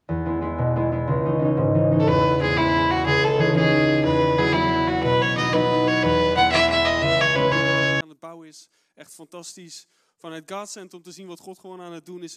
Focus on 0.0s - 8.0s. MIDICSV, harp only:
0, 0, Header, 1, 2, 480
1, 0, Start_track
1, 0, Key_signature, 4, "major"
1, 0, Tempo, 330033
1, 134, Time_signature, 6, 3, 24, 8
1, 11647, End_track
2, 0, Start_track
2, 0, Title_t, "Harp"
2, 0, Program_c, 0, 46
2, 127, Note_on_c, 0, 40, 53
2, 367, Note_on_c, 0, 56, 39
2, 378, Note_on_c, 0, 59, 38
2, 380, Note_on_c, 0, 64, 38
2, 581, Note_off_c, 0, 56, 0
2, 598, Note_on_c, 0, 56, 43
2, 599, Note_off_c, 0, 59, 0
2, 605, Note_on_c, 0, 59, 39
2, 610, Note_off_c, 0, 64, 0
2, 616, Note_on_c, 0, 64, 51
2, 850, Note_on_c, 0, 47, 66
2, 1083, Note_off_c, 0, 56, 0
2, 1099, Note_on_c, 0, 56, 45
2, 1101, Note_off_c, 0, 59, 0
2, 1105, Note_off_c, 0, 64, 0
2, 1107, Note_on_c, 0, 59, 41
2, 1111, Note_on_c, 0, 64, 48
2, 1317, Note_off_c, 0, 56, 0
2, 1330, Note_on_c, 0, 56, 44
2, 1331, Note_off_c, 0, 59, 0
2, 1337, Note_on_c, 0, 59, 35
2, 1338, Note_off_c, 0, 64, 0
2, 1344, Note_on_c, 0, 64, 45
2, 1563, Note_on_c, 0, 37, 57
2, 1646, Note_off_c, 0, 40, 0
2, 1646, Note_off_c, 0, 47, 0
2, 1646, Note_off_c, 0, 56, 0
2, 1823, Note_on_c, 0, 52, 39
2, 1827, Note_on_c, 0, 61, 40
2, 1838, Note_on_c, 0, 63, 44
2, 1925, Note_off_c, 0, 64, 0
2, 2019, Note_off_c, 0, 52, 0
2, 2025, Note_on_c, 0, 52, 52
2, 2054, Note_off_c, 0, 61, 0
2, 2060, Note_on_c, 0, 61, 44
2, 2097, Note_off_c, 0, 63, 0
2, 2103, Note_on_c, 0, 63, 49
2, 2283, Note_on_c, 0, 44, 64
2, 2516, Note_off_c, 0, 52, 0
2, 2534, Note_off_c, 0, 61, 0
2, 2534, Note_on_c, 0, 52, 42
2, 2540, Note_on_c, 0, 61, 42
2, 2545, Note_off_c, 0, 63, 0
2, 2551, Note_on_c, 0, 63, 41
2, 2758, Note_off_c, 0, 52, 0
2, 2773, Note_off_c, 0, 61, 0
2, 2776, Note_on_c, 0, 52, 39
2, 2778, Note_on_c, 0, 61, 38
2, 2786, Note_off_c, 0, 63, 0
2, 2792, Note_on_c, 0, 63, 46
2, 3006, Note_on_c, 0, 40, 53
2, 3084, Note_off_c, 0, 37, 0
2, 3084, Note_off_c, 0, 44, 0
2, 3084, Note_off_c, 0, 52, 0
2, 3093, Note_off_c, 0, 63, 0
2, 3479, Note_on_c, 0, 56, 46
2, 3486, Note_off_c, 0, 59, 0
2, 3492, Note_on_c, 0, 59, 49
2, 3500, Note_on_c, 0, 64, 56
2, 3711, Note_off_c, 0, 56, 0
2, 3725, Note_off_c, 0, 59, 0
2, 3728, Note_on_c, 0, 56, 52
2, 3731, Note_on_c, 0, 59, 46
2, 3739, Note_off_c, 0, 64, 0
2, 3745, Note_on_c, 0, 64, 52
2, 4455, Note_on_c, 0, 37, 53
2, 4522, Note_off_c, 0, 40, 0
2, 4522, Note_off_c, 0, 56, 0
2, 4921, Note_on_c, 0, 52, 51
2, 4937, Note_off_c, 0, 61, 0
2, 4943, Note_on_c, 0, 61, 48
2, 4961, Note_on_c, 0, 63, 53
2, 5048, Note_off_c, 0, 64, 0
2, 5149, Note_off_c, 0, 52, 0
2, 5162, Note_on_c, 0, 52, 48
2, 5166, Note_off_c, 0, 61, 0
2, 5170, Note_off_c, 0, 63, 0
2, 5172, Note_on_c, 0, 61, 45
2, 5176, Note_on_c, 0, 63, 59
2, 5874, Note_on_c, 0, 40, 53
2, 5961, Note_off_c, 0, 37, 0
2, 5961, Note_off_c, 0, 52, 0
2, 5961, Note_off_c, 0, 63, 0
2, 6365, Note_off_c, 0, 59, 0
2, 6370, Note_on_c, 0, 54, 52
2, 6371, Note_on_c, 0, 59, 43
2, 6383, Note_on_c, 0, 64, 57
2, 6562, Note_off_c, 0, 54, 0
2, 6580, Note_on_c, 0, 54, 47
2, 6587, Note_off_c, 0, 59, 0
2, 6593, Note_on_c, 0, 59, 47
2, 6595, Note_off_c, 0, 64, 0
2, 6601, Note_on_c, 0, 64, 57
2, 7334, Note_on_c, 0, 47, 52
2, 7401, Note_off_c, 0, 40, 0
2, 7401, Note_off_c, 0, 54, 0
2, 7816, Note_on_c, 0, 54, 52
2, 7820, Note_off_c, 0, 59, 0
2, 7826, Note_on_c, 0, 59, 44
2, 7831, Note_on_c, 0, 63, 58
2, 7919, Note_off_c, 0, 64, 0
2, 8031, Note_off_c, 0, 54, 0
2, 8049, Note_off_c, 0, 59, 0
2, 8049, Note_on_c, 0, 54, 52
2, 8055, Note_on_c, 0, 59, 50
2, 8058, Note_off_c, 0, 63, 0
2, 8063, Note_on_c, 0, 63, 55
2, 8774, Note_on_c, 0, 40, 55
2, 8841, Note_off_c, 0, 47, 0
2, 8841, Note_off_c, 0, 54, 0
2, 8861, Note_off_c, 0, 63, 0
2, 9261, Note_on_c, 0, 56, 50
2, 9267, Note_off_c, 0, 59, 0
2, 9273, Note_on_c, 0, 59, 45
2, 9273, Note_on_c, 0, 64, 54
2, 9386, Note_off_c, 0, 61, 0
2, 9474, Note_off_c, 0, 56, 0
2, 9492, Note_on_c, 0, 56, 50
2, 9494, Note_off_c, 0, 59, 0
2, 9500, Note_on_c, 0, 59, 44
2, 9504, Note_off_c, 0, 64, 0
2, 9510, Note_on_c, 0, 64, 47
2, 10202, Note_on_c, 0, 37, 52
2, 10283, Note_off_c, 0, 40, 0
2, 10283, Note_off_c, 0, 56, 0
2, 10691, Note_on_c, 0, 56, 49
2, 10703, Note_on_c, 0, 61, 49
2, 10705, Note_off_c, 0, 64, 0
2, 10711, Note_on_c, 0, 64, 52
2, 10907, Note_off_c, 0, 56, 0
2, 10920, Note_on_c, 0, 56, 52
2, 10926, Note_off_c, 0, 64, 0
2, 10928, Note_off_c, 0, 61, 0
2, 10932, Note_on_c, 0, 64, 54
2, 10934, Note_on_c, 0, 61, 47
2, 11647, Note_off_c, 0, 37, 0
2, 11647, Note_off_c, 0, 56, 0
2, 11647, Note_off_c, 0, 59, 0
2, 11647, Note_off_c, 0, 61, 0
2, 11647, Note_off_c, 0, 64, 0
2, 11647, End_track
0, 0, End_of_file